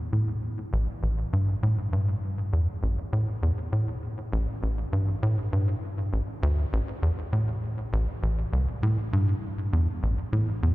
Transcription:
0.13 0.35 A2 medium
0.73 0.88 A1 loud
1.03 1.25 A1 medium
1.33 1.55 G2 medium
1.63 1.78 A2 medium
1.93 2.15 G2 medium
2.53 2.68 E2 medium
2.83 2.98 A1 medium
3.13 3.28 A2 medium
3.43 3.52 E2 medium
3.73 3.95 A2 medium
4.33 4.48 A1 loud
4.63 4.85 A1 medium
4.93 5.15 G2 medium
5.23 5.38 A2 medium
5.53 5.75 G2 medium
6.13 6.22 A1 medium
6.43 6.65 D2 loud
6.73 6.82 A1 loud
7.03 7.12 E2 medium
7.33 7.55 A2 medium
7.93 8.08 A1 loud
8.23 8.45 A1 medium
8.53 8.68 C2 medium
8.83 8.98 A2 medium
9.13 9.35 G2 medium
9.73 9.88 E2 medium
10.03 10.18 A1 medium
10.33 10.48 A2 medium
10.63 10.72 E2 medium

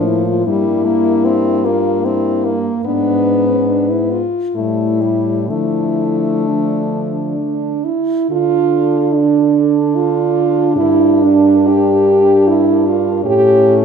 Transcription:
0.00 0.46 A2 medium
0.00 0.46 F3 medium
0.00 0.45 A#3 medium
0.07 0.27 E4 medium
0.27 0.48 F4 medium
0.46 2.69 G2 medium
0.46 0.87 G3 medium
0.46 2.01 A#3 medium
0.46 1.66 E4 medium
0.86 1.26 A#3 medium
1.25 1.66 C4 medium
1.64 2.06 A#3 medium
1.64 2.06 F4 medium
2.03 2.87 A#3 medium
2.03 2.46 C4 medium
2.03 2.58 E4 medium
2.44 2.84 A#3 medium
2.85 4.23 G#2 medium
2.85 4.22 B3 medium
2.85 4.26 B3 medium
2.85 3.49 D4 medium
3.47 3.68 C#4 medium
3.67 3.92 D4 medium
3.90 4.13 E4 medium
4.11 4.57 F4 medium
4.55 5.51 A2 medium
4.55 5.45 G3 soft
4.55 5.02 A3 medium
4.55 5.48 E4 medium
5.01 5.51 G3 soft
5.49 7.95 D3 medium
5.49 6.46 F3 soft
5.49 7.84 A3 medium
5.49 6.51 E4 medium
6.47 7.37 F3 soft
6.47 7.85 D4 medium
7.38 7.86 D4 medium
7.85 8.30 E4 medium
8.30 10.79 D3 medium
8.30 13.21 D4 medium
8.30 9.16 F4 medium
8.30 10.73 A4 medium
9.15 9.97 D4 medium
9.95 10.76 F4 medium
10.76 13.24 G2 medium
10.76 11.25 E4 medium
10.76 13.27 A#4 medium
11.23 11.69 D4 medium
11.67 12.49 G4 medium
12.48 12.88 E4 medium
12.86 13.25 F4 medium
13.23 13.84 A2 medium
13.23 13.84 C#4 medium
13.23 13.75 G4 loud
13.23 13.84 A4 medium

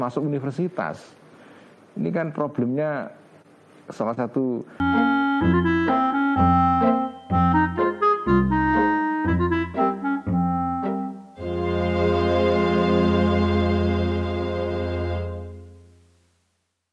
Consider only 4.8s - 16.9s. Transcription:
4.80 5.43 C#4 medium
4.96 5.30 A#3 soft
4.96 5.31 A#4 soft
4.96 5.30 F5 soft
5.42 5.80 F2 medium
5.42 5.53 E4 medium
5.53 5.59 F4 medium
5.64 5.90 E4 medium
5.89 6.25 A#3 soft
5.89 6.12 C4 medium
5.89 6.25 C5 medium
5.89 6.25 E5 soft
6.12 6.35 C#4 medium
6.36 6.74 F2 medium
6.36 7.05 C4 medium
6.84 7.19 A#3 medium
6.84 7.19 C5 medium
6.84 7.19 E5 medium
7.30 7.69 F2 medium
7.30 7.52 C4 medium
7.54 7.65 D#4 medium
7.77 8.15 G#3 soft
7.77 7.88 F4 medium
7.77 8.15 C5 soft
7.77 8.15 F5 medium
8.02 8.13 G#4 medium
8.27 8.66 C2 medium
8.27 8.38 F4 medium
8.51 9.25 D#4 medium
8.76 9.14 G#3 medium
8.76 9.14 C5 medium
8.76 9.14 F5 soft
9.27 9.67 F2 medium
9.27 9.32 E4 medium
9.39 9.45 F4 medium
9.51 9.63 E4 medium
9.77 10.17 G3 soft
9.77 9.89 C4 medium
9.77 10.16 A#4 soft
9.77 10.16 E5 soft
10.03 10.15 C#4 medium
10.30 10.73 F2 soft
10.30 11.10 C4 soft
10.85 11.26 G3 soft
10.85 11.26 A#4 soft
10.85 11.26 E5 soft
11.40 15.13 F2 soft
11.40 15.13 G#3 soft
11.40 15.13 F4 soft
11.40 15.14 C5 soft
11.40 15.14 F5 soft

